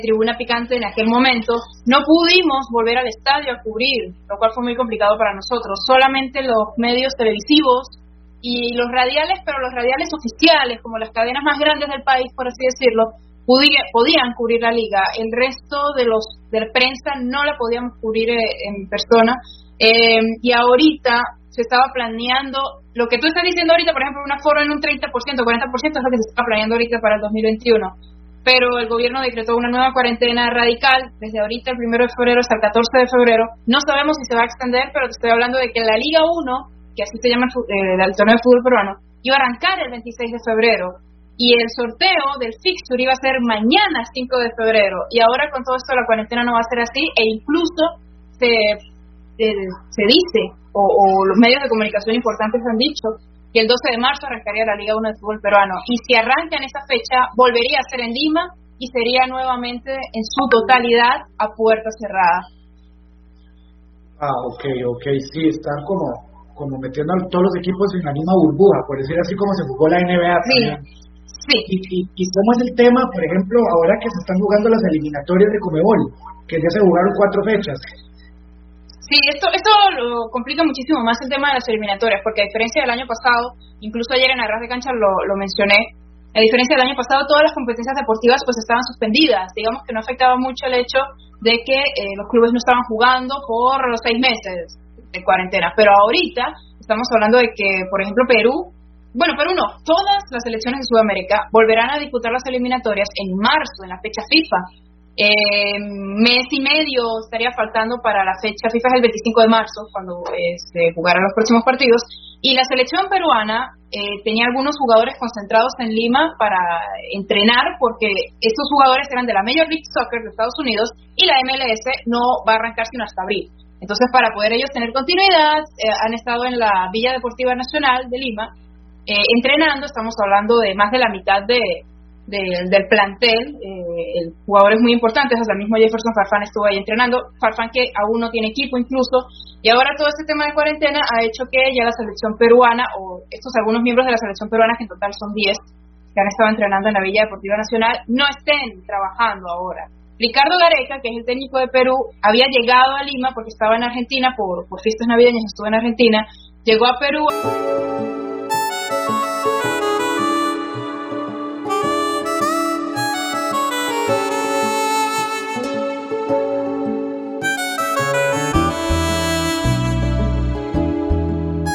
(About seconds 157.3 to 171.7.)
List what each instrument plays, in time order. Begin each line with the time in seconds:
Already playing: steel-string acoustic guitar D4 E4 G#4, harmonica E5
157.43 steel-string acoustic guitar A2 C#4 G4 A4
157.78 steel-string acoustic guitar G4
157.98 steel-string acoustic guitar A3
158.51 steel-string acoustic guitar E3, harmonica A5
158.70 harmonica F#5
158.90 steel-string acoustic guitar C#4, harmonica E5
159.08 steel-string acoustic guitar A3, harmonica C#5
159.25 harmonica E5
159.45 steel-string acoustic guitar A4, harmonica C#5
159.61 steel-string acoustic guitar E3 D4 E4, harmonica B4
159.65 steel-string acoustic guitar G#4
159.81 harmonica G#4
159.99 steel-string acoustic guitar E4, harmonica B4
160.19 steel-string acoustic guitar G#3, harmonica D5
160.74 steel-string acoustic guitar B2
161.11 steel-string acoustic guitar D4
161.28 steel-string acoustic guitar G#3
161.65 steel-string acoustic guitar G#4
161.69 harmonica G4
161.83 steel-string acoustic guitar E3 D4 E4, harmonica D5
162.21 steel-string acoustic guitar E4
162.25 harmonica E5
162.40 steel-string acoustic guitar G#3, harmonica E5
162.95 steel-string acoustic guitar B2, harmonica G#5
163.14 harmonica F#5
163.33 steel-string acoustic guitar D4, harmonica E5
163.51 steel-string acoustic guitar G#3, harmonica C#5
163.71 harmonica B4
163.88 steel-string acoustic guitar G#4, harmonica A#4
164.07 steel-string acoustic guitar A2 C#4 G4, harmonica A4
164.31 harmonica A4
164.44 steel-string acoustic guitar G4
164.62 steel-string acoustic guitar A3
165.17 steel-string acoustic guitar E3
165.55 steel-string acoustic guitar B3
165.63 steel-string acoustic guitar C#4
165.74 steel-string acoustic guitar A3
166.11 steel-string acoustic guitar A4
166.28 steel-string acoustic guitar A2 C#4 G4 A4
166.66 steel-string acoustic guitar G4
166.85 steel-string acoustic guitar A3
167.41 steel-string acoustic guitar E3, harmonica G5
167.57 harmonica F#5
167.78 steel-string acoustic guitar C#4, harmonica E5
167.96 steel-string acoustic guitar C#3, harmonica C#5
168.13 harmonica B4
168.33 steel-string acoustic guitar D3, harmonica A4
168.53 upright bass E2, steel-string acoustic guitar E3 D4 E4, harmonica G4
168.70 harmonica E4
168.90 upright bass E2, steel-string acoustic guitar D4
169.08 steel-string acoustic guitar G#3
169.64 upright bass B1, steel-string acoustic guitar B2
170.02 steel-string acoustic guitar D4
170.19 steel-string acoustic guitar G#3
170.55 steel-string acoustic guitar G#4
170.73 upright bass E2, steel-string acoustic guitar E3 D4 E4 G#4
171.10 upright bass E2, steel-string acoustic guitar E4
171.29 steel-string acoustic guitar G#3
171.67 harmonica G#5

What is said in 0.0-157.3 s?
Tribuna Picante en aquel momento, no pudimos volver al estadio a cubrir, lo cual fue muy complicado para nosotros. Solamente los medios televisivos y los radiales, pero los radiales oficiales, como las cadenas más grandes del país, por así decirlo, podían cubrir la liga. El resto de los de la prensa no la podíamos cubrir en persona. Eh, y ahorita se estaba planeando, lo que tú estás diciendo ahorita, por ejemplo, un aforo en un 30%, 40% es lo que se está planeando ahorita para el 2021 pero el gobierno decretó una nueva cuarentena radical desde ahorita, el primero de febrero hasta el 14 de febrero. No sabemos si se va a extender, pero te estoy hablando de que la Liga 1, que así se llama eh, el torneo de fútbol peruano, iba a arrancar el 26 de febrero y el sorteo del fixture iba a ser mañana 5 de febrero. Y ahora con todo esto la cuarentena no va a ser así e incluso se, eh, se dice, o, o los medios de comunicación importantes han dicho, y el 12 de marzo arrancaría la Liga 1 de Fútbol Peruano. Y si arranca en esa fecha, volvería a ser en Lima y sería nuevamente en su totalidad a puerta cerrada. Ah, ok, ok, sí, están como, como metiendo a todos los equipos en la misma burbuja, por decir así como se jugó la NBA sí. también. Sí. Y, y, y cómo es el tema, por ejemplo, ahora que se están jugando las eliminatorias de Comebol, que ya se jugaron cuatro fechas, Sí, esto, esto lo complica muchísimo más el tema de las eliminatorias, porque a diferencia del año pasado, incluso ayer en Arras de Cancha lo, lo mencioné, A diferencia del año pasado, todas las competencias deportivas pues estaban suspendidas. Digamos que no afectaba mucho el hecho de que eh, los clubes no estaban jugando por los seis meses de cuarentena. Pero ahorita estamos hablando de que, por ejemplo, Perú, bueno, Perú no, todas las selecciones de Sudamérica volverán a disputar las eliminatorias en marzo, en la fecha FIFA. Eh, mes y medio estaría faltando para la fecha FIFA es el 25 de marzo, cuando se este, jugarán los próximos partidos. Y la selección peruana eh, tenía algunos jugadores concentrados en Lima para entrenar, porque estos jugadores eran de la Major League Soccer de Estados Unidos y la MLS no va a arrancar sino hasta abril. Entonces, para poder ellos tener continuidad, eh, han estado en la Villa Deportiva Nacional de Lima eh, entrenando. Estamos hablando de más de la mitad de, del plantel, eh, el jugador es muy importante, hasta el mismo Jefferson Farfán estuvo ahí entrenando, Farfán que aún no tiene equipo incluso, y ahora todo este tema de cuarentena ha hecho que ya la selección peruana, o estos algunos miembros de la selección peruana, que en total son 10, que han estado entrenando en la Villa Deportiva Nacional, no estén trabajando ahora. Ricardo Gareca, que es el técnico de Perú, había llegado a Lima porque estaba en Argentina por, por fiestas navideñas, estuvo en Argentina, llegó a Perú